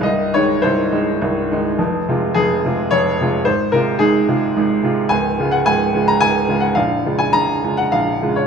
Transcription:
X:1
M:3/4
L:1/16
Q:1/4=107
K:Fm
V:1 name="Grand piano"
e2 d2 c8 | z4 A4 d4 | c2 B2 A8 | [K:Db] a3 g a3 b a3 g |
f3 a b3 g f3 d |]
V:2 name="Grand piano" clef=bass
[C,,,C,,]2 [E,A,E]2 [C,,,C,,]2 [E,A,E]2 [C,,,C,,]2 [E,A,E]2 | [F,,,F,,]2 [C,A,F]2 [F,,,F,,]2 [C,A,F]2 [F,,,F,,]2 [C,A,F]2 | [A,,,A,,]2 [C,A,F]2 [A,,,A,,]2 [C,A,F]2 [A,,,A,,]2 [C,A,F]2 | [K:Db] [D,,,D,,]2 [D,A,F]2 [D,,,D,,]2 [D,A,F]2 [D,,,D,,]2 [D,A,F]2 |
[B,,,,B,,,]2 [D,A,F]2 [B,,,,B,,,]2 [D,A,F]2 [B,,,,B,,,]2 [D,A,F]2 |]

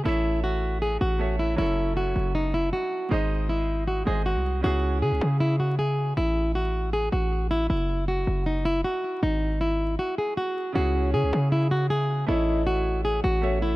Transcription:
X:1
M:4/4
L:1/16
Q:1/4=157
K:C#m
V:1 name="Soft synth lead"
z16 | z16 | z16 | z16 |
z16 | z16 | z16 | z2 c6 z8 |
d4 z8 c2 A2 |]
V:2 name="Grand piano"
[A,Ace]12 [A,Ace]4 | [F,CEA]16 | [G,G^Bd]8- [G,GBd]2 [G,GBd]6 | [C,CEG]16 |
z16 | z16 | z16 | [C,CEG]16 |
[A,EAc]12 [A,Ace]4 |]
V:3 name="Nylon-string guitar"
E4 F4 G2 F4 E2 | E4 F4 D2 E2 F4 | D4 E4 F2 G2 F4 | F4 G4 E2 F2 G4 |
E4 F4 G2 F4 E2 | E4 F4 D2 E2 F4 | D4 E4 F2 G2 F4 | F4 G4 E2 F2 G4 |
E4 F4 G2 F4 E2 |]
V:4 name="808-style bass" clef=bass
A,,,8- A,,,2 A,,,6 | F,,,6 F,,,6 z4 | G,,,8- G,,,2 G,,,3 ^B,,,3 | C,,4 C, C,, C,8- C,2 |
A,,,8- A,,,2 A,,,6 | F,,,6 F,,,6 z4 | G,,,8 z8 | C,,4 C, C,, C,8- C,2 |
A,,,8- A,,,2 A,,,6 |]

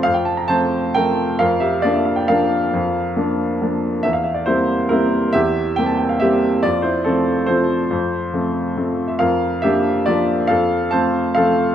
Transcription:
X:1
M:3/4
L:1/16
Q:1/4=138
K:F
V:1 name="Upright piano"
f g a b [ca]4 [Bg]4 | [Bf]2 [Ge]2 d e f g [Bf]4- | [Bf]8- [Bf]2 z2 | e f e d [Ec]4 [EB]4 |
[Ge]4 g a g f [Ge]4 | [Fd]2 [Ec]2 [CA]4 [Fc]4- | [Fc]8- [Fc]3 e | [Bf]4 [Ge]4 [Fd]4 |
[Af]4 [ca]4 [Af]4 |]
V:2 name="Upright piano"
F,,4 [F,A,C]4 [F,A,C]4 | F,,4 [F,B,D]4 [F,B,D]4 | F,,4 [F,B,D]4 [F,B,D]4 | E,,4 [G,B,C]4 [G,B,C]4 |
E,,4 [G,B,C]4 [G,B,C]4 | F,,4 [F,A,]4 [F,A,C]4 | F,,4 [F,A,C]4 [F,A,C]4 | F,,4 [F,B,D]4 [F,B,D]4 |
F,,4 [F,A,C]4 [F,A,C]4 |]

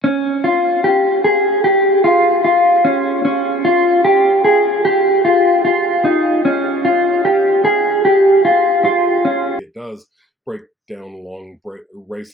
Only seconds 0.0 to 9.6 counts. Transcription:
X:1
M:4/4
L:1/8
Q:1/4=75
K:Dblyd
V:1 name="Clean electric guitar"
D F G A G F F D | D F G A G F F E | D F G A G F F D |]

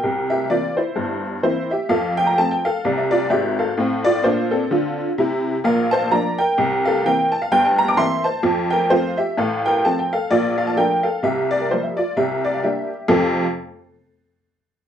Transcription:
X:1
M:4/4
L:1/16
Q:"Swing" 1/4=129
K:F
V:1 name="Honky-tonk piano"
[Bg]2 [Ge]2 [Fd]2 [Ec]4 z2 [Ec]2 [Ge]2 | [Af]2 g b a g [Af]2 d e [Fd]2 [Ge]2 [Af]2- | [Af]2 [Fd]2 [Fc]2 [CA]4 z6 | [Bf]2 [ca]2 [db]2 [Bg]4 [Af]2 [Bg]2 a f |
g a b d' [ec']2 [ca]4 [Bg]2 [Fc]2 [Ge]2 | [Af]2 [Bg]2 a g [Af]2 [Fd]2 f a [Bg]2 [Af]2 | [Ge]2 d B c e [Fd]2 [Ge]2 d f [Ge]4 | [F,,C,A,CFAf]2 z12 z2 |]
V:2 name="Honky-tonk piano" clef=bass
[C,,C,]4 [E,B,C]4 [G,,,G,,]4 [E,B,C]4 | [F,,F,]4 [F,A,C]4 [C,,C,]4 [_A,,,_A,,]4 | [A,,C]4 [B,,D]4 [D,F]4 [C,E]4 | [B,,,B,,]4 [F,B,D]4 [C,,C,]4 [E,B,C]4 |
[G,,,G,,]4 [E,B,C]4 [F,,F,]4 [F,A,C]4 | [A,,,A,,]4 [F,A,C]4 [B,,,B,,]4 [F,A,D]4 | [C,,C,]4 [F,G,B,]4 [C,,C,]4 [G,B,D]4 | z16 |]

